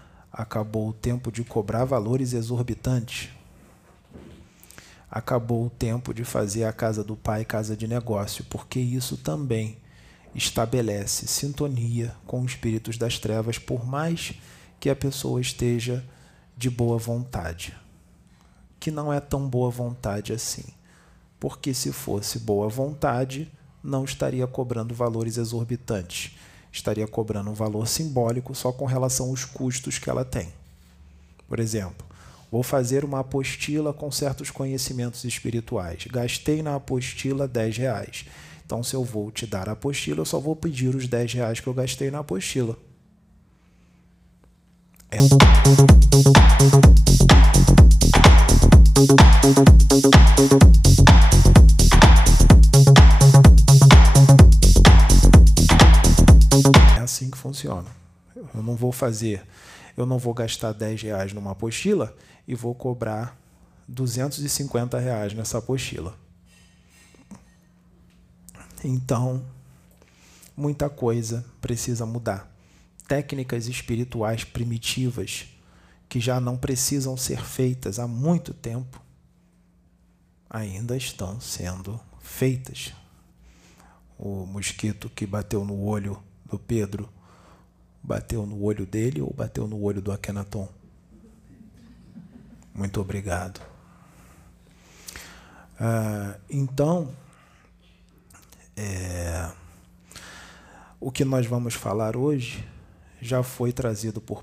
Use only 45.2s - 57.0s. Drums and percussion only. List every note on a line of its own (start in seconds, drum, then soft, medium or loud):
45.31 closed hi-hat soft
45.31 cabasa soft
45.41 kick loud
45.41 clap loud
45.41 closed hi-hat medium
45.41 cabasa soft
45.55 closed hi-hat medium
45.65 open hi-hat medium
45.65 cabasa medium
45.78 closed hi-hat soft
45.78 cabasa soft
45.89 kick loud
45.89 closed hi-hat medium
45.89 cabasa soft
46.02 closed hi-hat medium
46.02 cabasa soft
46.12 open hi-hat loud
46.12 cabasa medium
46.26 cabasa soft
46.36 kick loud
46.36 clap loud
46.36 closed hi-hat medium
46.36 cabasa soft
46.49 closed hi-hat medium
46.49 cabasa soft
46.60 open hi-hat medium
46.60 cabasa medium
46.73 closed hi-hat soft
46.73 cabasa soft
46.83 kick loud
46.83 closed hi-hat medium
46.83 cabasa soft
46.97 closed hi-hat medium
47.07 open hi-hat loud
47.07 cabasa medium
47.20 closed hi-hat soft
47.20 cabasa soft
47.30 kick loud
47.30 clap loud
47.30 closed hi-hat medium
47.30 cabasa soft
47.44 closed hi-hat soft
47.54 open hi-hat medium
47.54 cabasa medium
47.67 closed hi-hat soft
47.67 cabasa soft
47.78 kick loud
47.78 closed hi-hat medium
47.78 cabasa soft
47.91 closed hi-hat medium
47.91 cabasa soft
48.01 open hi-hat loud
48.01 cabasa medium
48.14 clap soft
48.14 closed hi-hat soft
48.14 cabasa soft
48.25 kick loud
48.25 clap loud
48.25 closed hi-hat medium
48.25 cabasa soft
48.38 closed hi-hat medium
48.38 cabasa soft
48.49 open hi-hat medium
48.49 cabasa medium
48.62 closed hi-hat soft
48.62 cabasa soft
48.72 kick loud
48.72 closed hi-hat medium
48.72 cabasa soft
48.86 closed hi-hat medium
48.96 open hi-hat loud
48.96 cabasa medium
49.09 closed hi-hat soft
49.09 cabasa soft
49.19 kick loud
49.19 clap loud
49.19 closed hi-hat medium
49.19 cabasa soft
49.33 closed hi-hat medium
49.43 open hi-hat medium
49.43 cabasa medium
49.56 closed hi-hat soft
49.56 cabasa soft
49.67 kick loud
49.67 closed hi-hat medium
49.67 cabasa soft
49.80 closed hi-hat soft
49.80 cabasa soft
49.90 open hi-hat loud
49.90 cabasa medium
50.03 cabasa soft
50.13 kick loud
50.13 clap loud
50.13 closed hi-hat medium
50.13 cabasa soft
50.27 closed hi-hat medium
50.27 cabasa soft
50.37 open hi-hat loud
50.37 cabasa medium
50.51 closed hi-hat soft
50.51 cabasa soft
50.61 kick loud
50.61 closed hi-hat medium
50.61 cabasa soft
50.74 closed hi-hat medium
50.85 open hi-hat loud
50.85 cabasa medium
50.98 closed hi-hat soft
50.98 cabasa soft
51.08 kick loud
51.08 clap loud
51.08 closed hi-hat medium
51.08 cabasa soft
51.22 closed hi-hat soft
51.32 open hi-hat medium
51.32 cabasa medium
51.45 closed hi-hat soft
51.45 cabasa soft
51.56 kick loud
51.56 closed hi-hat medium
51.56 cabasa soft
51.69 closed hi-hat medium
51.69 cabasa soft
51.79 open hi-hat loud
51.79 cabasa medium
51.92 clap soft
51.92 closed hi-hat soft
51.92 cabasa soft
52.03 kick loud
52.03 clap loud
52.03 closed hi-hat medium
52.03 cabasa soft
52.16 closed hi-hat medium
52.16 cabasa soft
52.26 open hi-hat medium
52.26 cabasa medium
52.40 closed hi-hat soft
52.40 cabasa soft
52.50 kick loud
52.50 closed hi-hat medium
52.50 cabasa soft
52.63 closed hi-hat medium
52.74 open hi-hat loud
52.74 cabasa medium
52.87 closed hi-hat soft
52.87 cabasa soft
52.97 kick loud
52.97 clap loud
52.97 closed hi-hat medium
52.97 cabasa soft
53.11 closed hi-hat soft
53.21 open hi-hat medium
53.21 cabasa medium
53.34 closed hi-hat soft
53.34 cabasa soft
53.44 kick loud
53.44 closed hi-hat medium
53.44 cabasa soft
53.58 closed hi-hat medium
53.58 cabasa soft
53.68 open hi-hat loud
53.68 cabasa medium
53.82 cabasa soft
53.91 kick loud
53.91 clap loud
53.91 closed hi-hat medium
53.91 cabasa soft
54.05 closed hi-hat medium
54.05 cabasa soft
54.15 open hi-hat medium
54.15 cabasa medium
54.29 closed hi-hat soft
54.29 cabasa soft
54.39 kick loud
54.39 closed hi-hat medium
54.39 cabasa soft
54.52 closed hi-hat medium
54.63 open hi-hat loud
54.63 cabasa medium
54.76 closed hi-hat soft
54.76 cabasa soft
54.86 kick loud
54.86 clap loud
54.86 closed hi-hat medium
54.86 cabasa soft
54.99 closed hi-hat medium
55.10 open hi-hat medium
55.10 cabasa medium
55.23 closed hi-hat soft
55.23 cabasa soft
55.34 kick loud
55.34 closed hi-hat medium
55.34 cabasa soft
55.47 closed hi-hat medium
55.47 cabasa soft
55.57 open hi-hat loud
55.57 cabasa medium
55.70 clap soft
55.70 closed hi-hat soft
55.70 cabasa soft
55.80 kick loud
55.80 clap loud
55.80 closed hi-hat medium
55.80 cabasa soft
55.94 closed hi-hat medium
55.94 cabasa soft
56.04 open hi-hat medium
56.04 cabasa medium
56.18 closed hi-hat soft
56.18 cabasa soft
56.28 kick loud
56.28 closed hi-hat medium
56.28 cabasa soft
56.41 closed hi-hat medium
56.52 open hi-hat loud
56.52 cabasa medium
56.65 closed hi-hat soft
56.65 cabasa soft
56.75 kick loud
56.75 clap loud
56.75 closed hi-hat medium
56.75 cabasa soft
56.89 closed hi-hat medium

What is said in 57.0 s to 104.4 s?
assim que funciona. Eu não vou fazer, eu não vou gastar 10 reais numa apostila e vou cobrar 250 reais nessa apostila. Então, muita coisa precisa mudar. Técnicas espirituais primitivas que já não precisam ser feitas há muito tempo ainda estão sendo feitas. O mosquito que bateu no olho do Pedro bateu no olho dele ou bateu no olho do Akenaton? Muito obrigado. Ah, então, é, o que nós vamos falar hoje já foi trazido por